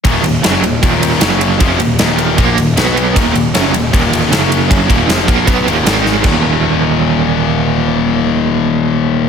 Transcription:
<<
  \new Staff \with { instrumentName = "Distorted electric guitar" } { \clef bass \time 4/4 \key ees \minor \tempo 4 = 155 <ees, bes, ees>8 <ees, bes,>8 <ges, des ges>8 <ees, bes,>8 <ees, bes, ees>4 <ges, des ges>4 | <f, c f>8 <ees, bes,>8 <ees, bes, ees>4 <bes, f bes>8 <ees, bes,>8 <b, fis b>4 | <ees, bes, ees>8 <ees, bes,>8 <ges, des ges>8 <ees, bes,>8 <ees, bes, ees>4 <ges, des ges>4 | <ges, des ges>8 <ees, bes, ees>8 <f, c f>8 <bes, f bes>8 <ces ges ces'>8 <ees, bes, ees>8 <aes, ees aes>4 |
<ees, bes, ees>1~ | <ees, bes, ees>1 | }
  \new Staff \with { instrumentName = "Overdriven electric guitar" } { \clef bass \time 4/4 \key ees \minor <ees, bes, ees>8 <ees, bes,>8 <ges, des ges>8 <ees, bes,>8 <ees, bes, ees>4 <ges, des ges>4 | <f, c f>8 <ees, bes,>8 <ees, bes, ees>4 <bes, f bes>8 <ees, bes,>8 <b, fis b>4 | <ees, bes, ees>8 <ees, bes,>8 <ges, des ges>8 <ees, bes,>8 <ees, bes, ees>4 <ges, des ges>4 | <ges, des ges>8 <ees, bes, ees>8 <f, c f>8 <bes, f bes>8 <ces ges ces'>8 <ees, bes, ees>8 <aes, ees aes>4 |
<ees, bes, ees>1~ | <ees, bes, ees>1 | }
  \new Staff \with { instrumentName = "Picked electric bass" } { \clef bass \time 4/4 \key ees \minor ees,,8 ees,,8 ges,,8 ees,,8 ees,,4 ges,,4 | f,,8 ees,,8 ees,,4 bes,,8 ees,,8 b,,4 | ees,,8 ees,,8 ges,,8 ees,,8 ees,,4 ges,,4 | ges,,8 ees,,8 f,,8 bes,,8 ces,8 ees,,8 aes,,4 |
ees,,1~ | ees,,1 | }
  \new DrumStaff \with { instrumentName = "Drums" } \drummode { \time 4/4 <bd cymr>8 cymr8 <cymr sn>8 cymr8 <bd cymr>8 cymr8 <cymr sn>8 cymr8 | <bd cymr>8 cymr8 <cymr sn>8 cymr8 <bd cymr>8 cymr8 <cymr sn>8 cymr8 | <bd cymr>8 cymr8 <cymr sn>8 cymr8 <bd cymr>8 cymr8 <cymr sn>8 cymr8 | <bd cymr>8 <bd cymr>8 <cymr sn>8 <bd cymr>8 <bd cymr>8 cymr8 <cymr sn>8 sn8 |
<cymc bd>4 r4 r4 r4 | r4 r4 r4 r4 | }
>>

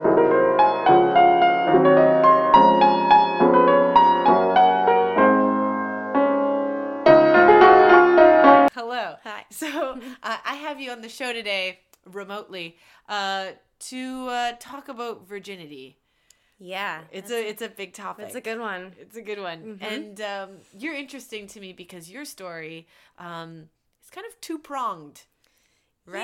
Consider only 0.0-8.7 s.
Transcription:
\new Staff \with { instrumentName = "Grand piano" } { \time 6/8 \key des \major \tempo 4. = 71 << { r16 bes'16 c''8 aes''8 ges''8 f''8 f''8 | r16 des''16 ees''8 c'''8 bes''8 aes''8 aes''8 | r16 ces''16 des''8 bes''8 aes''8 ges''8 bes'8 | c''4. des'4. |
ees'8 f'16 aes'16 ges'8 f'8 ees'8 des'8 | } \\ { <c, ges ees' aes'>4. <des, f des' aes'>4. | <ees, ges c' ges'>4. <f, aes des' f'>4. | <f, ces' des' aes'>4. <ges, bes des' ges'>4. | <aes, aes c' ees'>2. |
des,8 aes,8 <f'' aes'' des'''>8 <f'' aes'' des'''>8 f''8 <f'' aes'' des'''>8 | } >> }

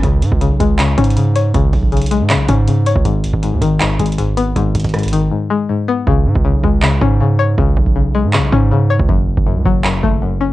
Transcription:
<<
  \new Staff \with { instrumentName = "Synth pluck" } { \clef bass \time 4/4 \key gis \phrygian \tempo 4 = 159 cis4 cis8 gis8 cis8 cis'8 cis8 cis''8 | cis4 cis8 gis8 cis8 cis'8 cis8 cis''8 | gis,4 gis,8 dis8 gis,8 gis8 gis,8 b8 | gis,4 gis,8 dis8 gis,8 gis8 gis,8 b8 |
cis4 cis8 gis8 cis8 cis'8 cis8 cis''8 | cis4 cis8 gis8 cis8 cis'8 cis8 cis''8 | fis,4 fis,8 fis8 fis,8 a8 fis,8 cis'8 | }
  \new Staff \with { instrumentName = "808-style bass" } { \clef bass \time 4/4 \key gis \phrygian cis,8 gis,16 cis,8 b,,16 cis,4 gis,4. | cis,8 b,,4~ b,,16 gis,16. b,,16. gis,4~ gis,16 cis,16 | gis,,8. gis,,8 dis,16 gis,,4 gis,,4. | gis,,8 gis,,16 gis,,4~ gis,,16 r2 |
cis,8 gis,16 cis,8 b,,16 cis,4 gis,4. | cis,8 b,,4~ b,,16 gis,16. b,,16. gis,4~ gis,16 cis,16 | fis,,8. fis,,8 cis,16 fis,,4 fis,,4. | }
  \new DrumStaff \with { instrumentName = "Drums" } \drummode { \time 4/4 <hh bd>8 hh16 bd16 hh8 <hh bd>8 \tuplet 3/2 { <hc hh>16 r16 r16 <hh bd>16 hh16 hh16 } hh8 hh8 | <hh bd>8 <hho bd>16 bd16 hh32 hh32 hh32 hh32 hh8 <hc hh>8 <hh bd>8 hh8 hh16 bd16 | <hh bd>8 hh16 bd16 hh8 <hh bd>8 \tuplet 3/2 { <hc hh>16 r16 r16 <hh bd>16 hh16 hh16 } hh8 hh8 | <hh bd>8 <hh hho bd>32 hh32 <hh bd>32 hh32 <hh ss>32 hh32 hh32 hh32 hh8 r4 r4 |
bd8. bd16 r8 bd8 hc8 bd8 r4 | bd8 bd16 bd16 r4 hc8 bd8 r8. bd16 | bd8. bd16 r8 bd8 hc8 bd8 r4 | }
>>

